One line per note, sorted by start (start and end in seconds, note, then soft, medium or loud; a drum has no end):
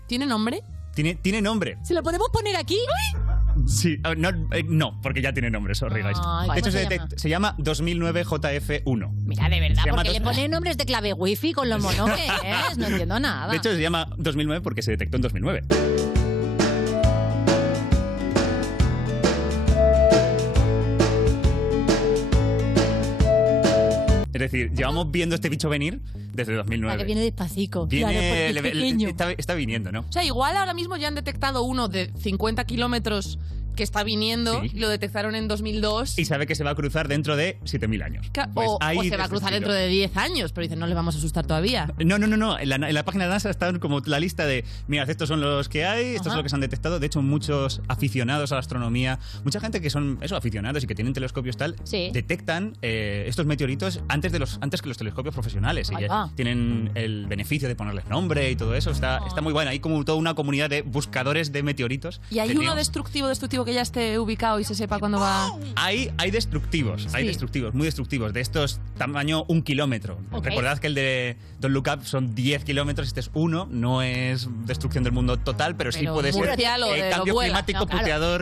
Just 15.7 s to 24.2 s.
15.70 16.04 D2 medium
15.70 15.97 D3 medium
15.70 15.98 A3 medium
15.70 15.97 D4 medium
15.70 16.10 F#4 medium
15.70 15.96 F#4 medium
15.70 16.10 A4 medium
15.70 16.13 B4 medium
15.70 16.11 D5 medium
15.70 snare loud
15.70 closed hi-hat medium
15.97 16.14 A3 soft
15.97 16.15 D4 soft
15.97 16.15 F#4 medium
15.97 closed hi-hat medium
16.14 16.92 A1 medium
16.14 16.41 D3 medium
16.14 16.42 A3 medium
16.14 16.42 D4 medium
16.14 16.40 F#4 medium
16.14 16.60 A4 medium
16.14 kick loud
16.14 closed hi-hat medium
16.41 16.58 A3 soft
16.41 16.59 D4 soft
16.41 16.59 F#4 medium
16.59 16.86 D3 medium
16.59 16.86 A3 medium
16.59 16.86 D4 medium
16.59 16.98 F#4 medium
16.59 16.85 F#4 medium
16.59 16.98 A4 medium
16.59 16.98 D5 medium
16.59 snare loud
16.59 closed hi-hat medium
16.86 17.03 A3 soft
16.86 17.04 D4 soft
16.86 18.23 E4 medium
16.86 17.03 F#4 medium
16.86 closed hi-hat medium
17.03 17.80 A1 medium
17.03 17.30 A2 medium
17.03 17.30 E3 medium
17.03 17.30 B3 medium
17.03 17.30 C#4 medium
17.03 17.29 E4 medium
17.03 kick loud
17.03 closed hi-hat medium
17.30 17.47 B3 soft
17.30 17.47 C#4 soft
17.30 17.47 E4 medium
17.47 17.74 A2 medium
17.47 17.74 E3 medium
17.47 17.74 B3 medium
17.47 17.74 C#4 medium
17.47 17.87 E4 medium
17.47 17.73 E4 medium
17.47 17.86 A4 medium
17.47 17.87 C#5 loud
17.47 snare loud
17.47 closed hi-hat medium
17.74 17.90 B3 soft
17.74 17.91 C#4 medium
17.74 17.91 E4 medium
17.74 closed hi-hat medium
17.91 18.29 G1 medium
17.91 18.18 E3 medium
17.91 18.18 B3 medium
17.91 18.17 C#4 medium
17.91 18.16 E4 medium
17.91 kick loud
17.91 closed hi-hat medium
18.17 18.35 B3 soft
18.17 18.35 C#4 soft
18.17 18.35 E4 medium
18.17 18.30 F#4 medium
18.31 18.36 G#4 medium
18.35 18.73 F#1 medium
18.35 18.62 A2 medium
18.35 18.62 E3 medium
18.35 18.62 B3 medium
18.35 18.62 C#4 medium
18.35 18.75 E4 medium
18.35 18.61 E4 medium
18.35 18.75 A4 medium
18.35 18.82 A4 medium
18.35 18.75 C#5 medium
18.35 snare loud
18.35 closed hi-hat medium
18.62 18.79 B3 soft
18.62 18.80 C#4 soft
18.62 18.79 E4 medium
18.62 closed hi-hat medium
18.79 19.18 E1 medium
18.79 19.06 E2 medium
18.79 19.06 B2 medium
18.79 19.07 E3 medium
18.79 19.06 A3 medium
18.79 19.05 B3 medium
18.79 19.04 A4 medium
18.79 19.06 B4 loud
18.79 kick loud
18.79 closed hi-hat medium
19.06 19.22 E3 soft
19.06 19.22 A3 soft
19.06 19.23 B3 medium
19.06 19.23 A4 soft
19.06 19.65 D5 loud
19.23 19.61 D2 medium
19.23 19.50 E2 medium
19.23 19.50 B2 medium
19.23 19.50 E3 medium
19.23 19.49 A3 medium
19.23 19.49 B3 medium
19.23 19.63 E4 medium
19.23 19.63 A4 medium
19.23 19.48 A4 medium
19.23 19.63 B4 medium
19.23 snare loud
19.23 closed hi-hat medium
19.49 19.65 E3 soft
19.49 19.66 A3 soft
19.49 19.66 B3 soft
19.49 19.67 A4 soft
19.49 closed hi-hat medium
19.66 20.05 C#2 medium
19.66 19.94 E3 medium
19.66 19.93 A3 medium
19.66 19.93 B3 medium
19.66 19.92 A4 medium
19.66 kick loud
19.66 closed hi-hat medium
19.71 19.95 E5 medium
19.93 20.09 E3 soft
19.93 20.10 A3 soft
19.93 20.10 B3 medium
19.93 20.10 A4 medium
19.93 20.13 E5 loud
20.10 20.49 B1 medium
20.10 20.38 E2 medium
20.10 20.38 B2 medium
20.10 20.38 E3 medium
20.10 20.38 A3 medium
20.10 20.38 B3 medium
20.10 20.51 E4 medium
20.10 20.36 A4 medium
20.10 20.51 A4 medium
20.10 20.51 B4 medium
20.10 snare loud
20.10 closed hi-hat medium
20.14 20.57 B4 medium
20.38 20.54 E3 soft
20.38 20.54 A3 soft
20.38 20.55 B3 medium
20.38 20.55 A4 soft
20.38 closed hi-hat medium
20.54 21.32 A1 loud
20.54 20.82 A2 medium
20.54 20.82 E3 medium
20.54 20.82 A3 medium
20.54 20.81 C#4 medium
20.54 20.80 A4 medium
20.54 21.88 A4 medium
20.54 kick loud
20.54 closed hi-hat medium
20.81 20.98 A3 soft
20.81 20.99 C#4 soft
20.81 20.99 A4 soft
20.99 21.26 A2 medium
20.99 21.26 E3 medium
20.99 21.26 A3 medium
20.99 21.25 C#4 medium
20.99 21.39 E4 medium
20.99 21.39 A4 medium
20.99 21.24 A4 medium
20.99 21.39 C#5 medium
20.99 snare loud
20.99 closed hi-hat medium
21.25 21.43 A3 soft
21.25 21.43 C#4 medium
21.25 21.43 A4 medium
21.25 kick medium
21.25 closed hi-hat medium
21.43 22.21 E1 medium
21.43 21.70 E3 medium
21.43 21.71 A3 medium
21.43 21.70 C#4 medium
21.43 21.69 A4 medium
21.43 kick loud
21.43 closed hi-hat medium
21.71 21.87 A3 medium
21.71 21.88 C#4 medium
21.71 21.88 A4 medium
21.88 22.15 A2 medium
21.88 22.15 E3 medium
21.88 22.15 A3 medium
21.88 22.14 C#4 medium
21.88 22.27 E4 medium
21.88 22.27 A4 medium
21.88 22.32 A4 medium
21.88 22.13 A4 medium
21.88 22.27 C#5 medium
21.88 snare loud
21.88 closed hi-hat medium
22.14 22.32 A3 soft
22.14 22.32 C#4 soft
22.14 22.32 A4 soft
22.14 closed hi-hat medium
22.32 23.09 A1 medium
22.32 22.59 A2 medium
22.32 22.59 E3 medium
22.32 22.59 A3 medium
22.32 22.59 C#4 medium
22.32 22.58 A4 medium
22.32 22.57 B4 medium
22.32 kick loud
22.32 closed hi-hat medium
22.59 22.75 A3 soft
22.59 22.76 C#4 soft
22.59 22.76 A4 medium
22.59 23.21 C#5 medium
22.75 23.02 A2 medium
22.75 23.03 E3 medium
22.75 23.02 A3 medium
22.75 23.01 C#4 medium
22.75 23.15 E4 medium
22.75 23.16 A4 medium
22.75 23.00 A4 medium
22.75 23.15 C#5 medium
22.75 snare loud
22.75 closed hi-hat medium
23.02 23.19 A3 soft
23.02 23.19 C#4 soft
23.02 23.20 A4 soft
23.02 closed hi-hat medium
23.19 23.97 E1 medium
23.19 23.46 E3 medium
23.19 23.47 A3 medium
23.19 23.46 C#4 medium
23.19 23.45 A4 medium
23.19 23.62 E5 medium
23.19 kick loud
23.19 closed hi-hat medium
23.46 23.63 A3 soft
23.46 23.63 C#4 soft
23.46 23.63 A4 medium
23.63 23.90 A2 medium
23.63 23.91 E3 medium
23.63 23.91 A3 medium
23.63 23.90 C#4 medium
23.63 24.04 E4 medium
23.63 23.89 A4 loud
23.63 24.04 A4 medium
23.63 24.04 C#5 medium
23.63 24.08 E5 medium
23.63 snare loud
23.63 closed hi-hat medium
23.90 24.08 A3 soft
23.90 24.08 C#4 soft
23.90 24.08 A4 soft
23.90 closed hi-hat medium
24.08 24.24 G1 medium
24.08 24.24 G3 medium
24.08 24.24 B3 medium
24.08 24.24 D4 medium
24.08 24.24 A4 medium
24.08 24.24 D5 medium
24.08 kick loud
24.08 closed hi-hat medium